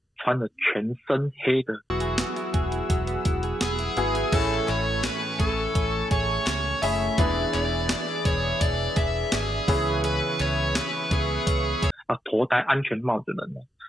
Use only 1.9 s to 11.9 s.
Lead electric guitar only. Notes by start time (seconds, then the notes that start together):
Already playing: F#4
3.62 G#4
4.34 A4
4.69 C#5
5.05 B4
5.40 A4
6.12 C#5
6.48 C#5
6.83 E5
7.19 D5
7.54 D5
8.26 C#5
8.61 D5
8.97 E5
9.34 G#4
10.05 B4
10.41 C#5
10.77 B4
11.13 G#4
11.84 C#5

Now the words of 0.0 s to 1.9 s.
穿着全身黑的